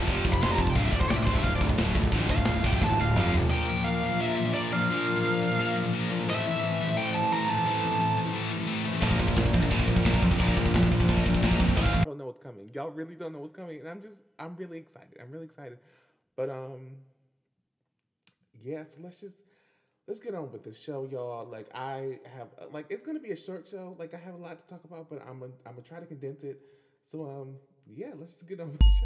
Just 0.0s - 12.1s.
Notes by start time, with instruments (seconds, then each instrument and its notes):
0.08 picked electric bass F1, distorted electric guitar F2 C3 F3, string section F3 C4 F4, kick, crash
0.25 picked electric bass F1, distorted electric guitar F2 C3, kick, crash
0.33 lead electric guitar B5, kick
0.41 picked electric bass F1, distorted electric guitar F2 C3 F3, lead electric guitar C6, snare, crash
0.52 lead electric guitar A#5
0.58 distorted electric guitar F2 C3, lead electric guitar A5, kick, crash
0.67 lead electric guitar G5, kick
0.74 picked electric bass D1, distorted electric guitar D2 A2 D3, string section D3 A3 F4 A4, lead electric guitar F5, kick, crash
0.85 lead electric guitar E5
0.91 picked electric bass D1, distorted electric guitar D2 A2, lead electric guitar D5, kick, crash
1.00 lead electric guitar C5, kick
1.09 picked electric bass C2, distorted electric guitar D2 A2, lead electric guitar D5, snare, crash
1.16 lead electric guitar E5
1.22 distorted electric guitar D2, lead electric guitar C5 D5
1.26 picked electric bass D1, distorted electric guitar A2 D3, kick, crash
1.35 lead electric guitar E5, kick
1.44 picked electric bass D1, distorted electric guitar D2 A2, lead electric guitar F5, kick, crash
1.48 overdriven electric guitar D3
1.55 lead electric guitar D5
1.61 picked electric bass D1, distorted electric guitar D2 A2, kick, crash
1.69 kick
1.78 picked electric bass D1, distorted electric guitar D2 A2 D3, snare, crash
1.95 picked electric bass D1, distorted electric guitar D2 A2, kick, crash
2.04 kick
2.11 picked electric bass A1, distorted electric guitar D2 A2 D3, kick, crash
2.28 picked electric bass D1, distorted electric guitar D2 A2, lead electric guitar F5, kick, crash
2.38 kick
2.45 picked electric bass D1, distorted electric guitar D2 A2, snare, crash
2.63 picked electric bass D1, distorted electric guitar D2 A2 D3, lead electric guitar G5, kick, crash
2.73 kick
2.82 picked electric bass A1, distorted electric guitar D2 A2, overdriven electric guitar D3, lead electric guitar A5, kick, snare
2.99 picked electric bass D1, distorted electric guitar D2 A2, lead electric guitar F5
3.15 picked electric bass F1, distorted electric guitar F2 C3 F3, string section C4, mid tom
3.34 distorted electric guitar F2 C3, floor tom
3.49 distorted electric guitar A#2 F3 A#3, string section F3 A#3 D4 A#4 D5, lead electric guitar G5
3.69 distorted electric guitar A#2 F3
3.76 distorted electric guitar A#2 F3
3.84 distorted electric guitar A#2 F3, lead electric guitar F5
4.03 distorted electric guitar A#2 F3
4.12 distorted electric guitar A#2 F3
4.20 distorted electric guitar A#2 F3 A#3, lead electric guitar E5
4.38 distorted electric guitar A#2 F3
4.45 distorted electric guitar A#2 F3
4.53 distorted electric guitar A#2 F3 A#3, lead electric guitar D5
4.72 distorted electric guitar A#2 F3, overdriven electric guitar A#3, lead electric guitar F5
4.76 overdriven electric guitar A#2
4.81 distorted electric guitar A#2 F3
4.90 distorted electric guitar A#2 F3 A#3
5.07 distorted electric guitar A#2 F3
5.16 distorted electric guitar A#2 F3
5.25 distorted electric guitar A#2 F3
5.42 distorted electric guitar A#2 F3
5.51 distorted electric guitar A#2 F3
5.59 distorted electric guitar A#2 F3 A#3
5.75 distorted electric guitar A#2 F3
5.84 distorted electric guitar A#2 F3
5.93 distorted electric guitar A#2 F3 A#3
6.10 distorted electric guitar A#2 F3, overdriven electric guitar A#3
6.19 distorted electric guitar A#2 F3
6.28 distorted electric guitar A2 E3 A3, string section E3 A3 C4 A4 C5, lead electric guitar E5
6.46 distorted electric guitar A2 E3
6.56 distorted electric guitar A2 E3
6.63 distorted electric guitar A2 E3
6.81 distorted electric guitar A2 E3
6.89 distorted electric guitar A2 E3
6.97 distorted electric guitar A2 E3 A3, lead electric guitar G5
7.14 distorted electric guitar A2 E3, lead electric guitar A5
7.23 distorted electric guitar A2 E3
7.32 distorted electric guitar A2 E3 A3, lead electric guitar A#5
7.48 distorted electric guitar A2 E3, overdriven electric guitar A3, lead electric guitar A5
7.57 distorted electric guitar A2 E3
7.66 distorted electric guitar A2 E3 A3
7.84 distorted electric guitar A2 E3
7.91 distorted electric guitar A2 E3
8.00 distorted electric guitar A2 E3
8.17 distorted electric guitar A2 E3
8.25 distorted electric guitar A2 E3
8.33 distorted electric guitar A2 E3 A3
8.51 distorted electric guitar A2 E3
8.60 distorted electric guitar A2 E3
8.67 distorted electric guitar A2 E3 A3
8.84 distorted electric guitar A2 E3, overdriven electric guitar A3
8.88 overdriven electric guitar A2
8.92 distorted electric guitar A2 E3
9.00 picked electric bass A#1, distorted electric guitar A#2 F3 A#3, string section F3 A#3 D4 A#4 D5, kick, china, crash
9.11 kick
9.18 picked electric bass A#1, distorted electric guitar A#2 F3, kick
9.27 distorted electric guitar A#2 F3, kick
9.36 picked electric bass A#1, distorted electric guitar A#2 F3, kick, snare, china
9.45 kick
9.53 picked electric bass A#1, distorted electric guitar A#2 F3, kick
9.62 distorted electric guitar A#2 F3, kick
9.70 picked electric bass A#1, distorted electric guitar A#2 F3 A#3, kick, china
9.79 kick
9.87 picked electric bass A#1, distorted electric guitar A#2 F3, kick
9.96 distorted electric guitar A#2 F3, kick
10.04 picked electric bass A#1, distorted electric guitar A#2 F3 A#3, kick, snare, china
10.14 kick
10.22 picked electric bass F2, distorted electric guitar A#2 F3, overdriven electric guitar A#3, kick
10.30 distorted electric guitar A#2 F3, kick
10.38 picked electric bass A#1, distorted electric guitar A#2 F3 A#3, kick, china
10.43 overdriven electric guitar A#3
10.48 kick
10.55 picked electric bass A#1, distorted electric guitar A#2 F3, kick
10.65 distorted electric guitar A#2 F3, kick
10.74 picked electric bass A#1, distorted electric guitar A#2 F3, kick, snare, china
10.83 kick
10.92 picked electric bass A#1, distorted electric guitar A#2 F3, kick
11.00 distorted electric guitar A#2 F3, kick
11.08 picked electric bass A#1, distorted electric guitar A#2 F3 A#3, kick, china
11.18 kick
11.25 picked electric bass A#1, distorted electric guitar A#2 F3, kick
11.34 distorted electric guitar A#2 F3, kick
11.42 picked electric bass A#1, distorted electric guitar A#2 F3 A#3, kick, snare, china
11.51 kick
11.60 picked electric bass F2, distorted electric guitar A#2 F3, overdriven electric guitar A#3, kick
11.69 distorted electric guitar A#2 F3, kick
11.76 picked electric bass A1, distorted electric guitar A2 E3 A3, string section E3 A3 C4 A4 C5, lead electric guitar F5, kick, china, crash
11.86 kick
11.94 picked electric bass A1, distorted electric guitar A2 E3, kick
12.01 distorted electric guitar A2 E3